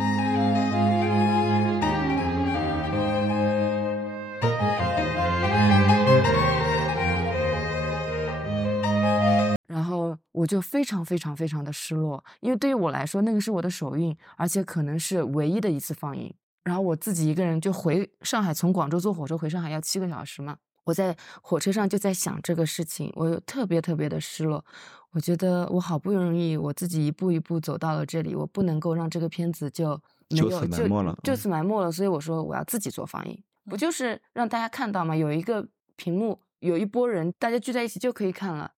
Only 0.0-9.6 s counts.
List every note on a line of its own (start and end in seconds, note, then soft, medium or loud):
0.00 0.33 G#2 medium
0.00 0.18 C4 soft
0.00 0.17 G#4 soft
0.00 0.20 A#5 medium
0.18 0.55 C4 soft
0.18 0.54 G#4 soft
0.18 0.38 G#5 medium
0.36 0.69 G#2 medium
0.36 0.57 F5 medium
0.55 0.73 C4 soft
0.55 0.72 G#4 soft
0.55 0.74 D#5 medium
0.73 1.06 G#2 medium
0.73 0.91 F4 soft
0.73 0.91 G#4 soft
0.73 1.03 F5 medium
0.91 1.27 F4 soft
0.91 1.27 G#4 soft
1.02 1.09 G5 medium
1.09 1.42 G#2 medium
1.09 1.63 G#5 medium
1.27 1.64 F4 medium
1.27 1.63 G#4 medium
1.46 1.78 G#2 medium
1.64 1.82 F4 soft
1.64 1.82 G#4 soft
1.82 2.16 D#2 medium
1.82 1.90 D#4 soft
1.82 2.16 G4 medium
1.82 1.90 A#5 medium
2.00 2.20 C#4 medium
2.09 2.13 G5 medium
2.17 2.54 F2 medium
2.17 2.38 C4 medium
2.17 2.56 G#4 soft
2.17 2.25 G#5 medium
2.37 2.56 C#4 soft
2.46 2.56 G5 medium
2.54 2.93 D#2 medium
2.54 2.92 D#4 soft
2.54 2.94 G4 soft
2.54 2.83 F5 medium
2.83 2.87 G5 soft
2.92 3.86 G#2 soft
2.92 3.29 D#4 soft
2.92 3.29 C5 soft
2.92 3.31 G5 medium
3.29 3.86 D#4 soft
3.29 3.85 C5 soft
3.29 3.67 G#5 soft
4.06 4.44 C5 soft
4.42 4.50 A#2 medium
4.42 4.50 A#4 medium
4.42 4.81 D#5 medium
4.42 4.49 A#5 medium
4.60 4.68 G#2 soft
4.60 4.78 G#4 soft
4.60 4.80 G#5 medium
4.79 4.86 F2 medium
4.79 4.87 F4 medium
4.79 6.97 C5 medium
4.79 4.99 F5 medium
4.97 5.15 D#2 soft
4.97 5.05 D#4 soft
4.97 5.15 D#5 medium
5.15 5.45 F2 medium
5.15 5.44 F4 medium
5.15 5.24 F5 medium
5.43 5.52 G2 medium
5.43 5.53 G4 medium
5.43 5.48 G5 medium
5.51 5.72 G#2 medium
5.51 5.71 G#4 medium
5.51 5.70 G#5 medium
5.70 5.90 G2 medium
5.70 5.89 G4 medium
5.70 5.78 G5 medium
5.88 6.06 G#2 medium
5.88 6.05 G#4 medium
5.88 5.96 G#5 medium
6.05 6.24 C3 medium
6.05 6.23 C5 medium
6.05 6.14 C6 medium
6.24 6.57 D#2 medium
6.24 6.43 A#4 medium
6.24 6.28 A#5 loud
6.34 6.53 C#6 medium
6.41 6.61 G4 medium
6.52 6.59 C6 medium
6.60 6.93 D#2 medium
6.60 6.79 A#4 soft
6.60 6.87 A#5 medium
6.78 6.96 G4 soft
6.88 6.92 G#5 medium
6.96 7.31 F2 medium
6.96 7.17 F4 soft
6.96 7.36 A#4 medium
6.96 7.24 G5 medium
7.15 7.32 G#4 soft
7.25 7.33 F5 medium
7.33 7.68 D#2 medium
7.33 7.54 C5 soft
7.33 8.28 C5 soft
7.33 8.25 D#5 medium
7.52 7.72 G#4 soft
7.71 8.05 D#2 soft
7.71 7.92 C5 soft
7.90 8.08 G#4 soft
8.08 8.42 D#2 soft
8.08 8.29 A#4 soft
8.27 8.46 G4 soft
8.47 8.79 G#2 medium
8.47 8.66 D#5 soft
8.65 8.86 C5 soft
8.83 9.16 G#2 medium
8.83 9.56 D#5 medium
8.83 9.04 D#5 soft
8.83 8.91 A#5 medium
9.03 9.20 C5 soft
9.03 9.20 G#5 medium
9.20 9.52 G#2 medium
9.20 9.40 D#5 soft
9.20 9.40 F5 medium
9.39 9.56 C5 soft
9.39 9.56 D#5 medium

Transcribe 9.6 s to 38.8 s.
然后我就非常非常非常的失落，因为对于我来说，那个是我的首映，而且可能是唯一的一次放映。然后我自己一个人就回上海，从广州坐火车回上海要七个小时嘛。我在火车上就在想这个事情，我特别特别的失落。我觉得我好不容易我自己一步一步走到了这里，我不能够让这个片子就没就有此埋没了就嗯此埋没了。所以我说我要自己做放映，不就是让大家看到嘛？有一个屏幕，有一波人，大家聚在一起就可以看了。